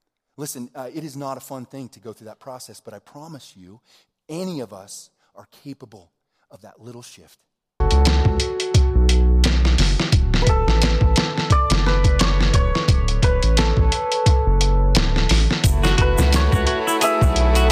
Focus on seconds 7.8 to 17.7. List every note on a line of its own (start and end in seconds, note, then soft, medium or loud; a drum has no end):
7.80 10.65 F#4 medium
7.80 9.64 A4 loud
7.80 8.05 B4 loud
7.80 8.56 C#5 loud
7.91 8.21 C#2 medium
7.91 closed hi-hat soft
8.05 snare loud
8.05 closed hi-hat medium
8.25 8.38 C#2 loud
8.25 kick medium
8.40 closed hi-hat medium
8.60 closed hi-hat soft
8.74 kick loud
8.74 closed hi-hat medium
8.95 9.75 B1 medium
9.09 closed hi-hat medium
9.44 snare loud
9.44 closed hi-hat medium
9.65 snare soft
9.78 9.95 F#1 loud
9.78 snare medium
9.78 open hi-hat medium
10.00 snare soft
10.12 10.43 D1 loud
10.12 kick loud
10.12 closed hi-hat medium
10.34 snare medium
10.42 11.86 B4 medium
10.47 10.64 D1 medium
10.47 13.42 A4 medium
10.47 kick medium
10.47 closed hi-hat medium
10.67 10.96 A1 medium
10.67 snare soft
10.82 snare loud
10.82 closed hi-hat medium
11.01 11.14 A1 loud
11.01 kick medium
11.16 snare loud
11.16 closed hi-hat medium
11.38 snare soft
11.50 12.26 D5 loud
11.50 kick medium
11.50 closed hi-hat medium
11.70 12.51 F#1 medium
11.70 snare loud
11.70 closed hi-hat medium
11.86 13.23 B4 medium
11.86 snare soft
12.04 kick medium
12.04 closed hi-hat medium
12.19 12.54 C#5 loud
12.19 snare loud
12.19 closed hi-hat medium
12.41 snare medium
12.54 12.71 D1 loud
12.54 15.10 C#5 loud
12.54 kick medium
12.54 closed hi-hat medium
12.75 snare soft
12.88 13.19 D1 loud
12.88 kick loud
12.88 closed hi-hat medium
13.08 closed hi-hat soft
13.22 13.40 D1 medium
13.22 15.97 B4 medium
13.22 kick medium
13.22 closed hi-hat medium
13.43 13.72 A1 medium
13.43 closed hi-hat soft
13.57 16.51 A4 medium
13.57 snare loud
13.57 closed hi-hat medium
13.77 13.90 A1 loud
13.77 kick medium
13.92 closed hi-hat medium
14.12 closed hi-hat soft
14.26 kick loud
14.26 closed hi-hat medium
14.46 14.94 F#1 medium
14.61 closed hi-hat medium
14.95 15.26 D1 loud
14.95 snare loud
14.95 closed hi-hat medium
15.16 snare soft
15.29 15.47 A1 medium
15.29 snare medium
15.29 open hi-hat medium
15.51 snare soft
15.63 15.95 F#1 loud
15.63 17.72 A3 medium
15.63 17.72 E4 medium
15.63 17.72 F#4 medium
15.63 kick loud
15.63 closed hi-hat medium
15.63 shaker medium
15.84 15.97 F#4 medium
15.84 snare medium
15.84 shaker soft
15.98 16.16 F#1 medium
15.98 16.50 F#4 medium
15.98 17.72 B4 medium
15.98 kick medium
15.98 closed hi-hat medium
16.18 16.48 C#2 medium
16.18 snare soft
16.18 low conga medium
16.18 shaker medium
16.33 17.72 C#5 loud
16.33 snare loud
16.33 closed hi-hat medium
16.33 shaker medium
16.52 16.65 C#2 loud
16.52 16.66 F#4 medium
16.52 kick loud
16.52 shaker soft
16.67 16.78 F#4 medium
16.67 closed hi-hat medium
16.87 16.95 E4 medium
16.87 shaker medium
17.01 17.54 G#4 medium
17.01 17.72 E5 loud
17.01 closed hi-hat medium
17.01 shaker medium
17.21 17.72 B1 medium
17.21 kick loud
17.21 shaker soft
17.36 closed hi-hat medium
17.55 17.70 F#4 loud
17.55 closed hi-hat soft
17.55 shaker medium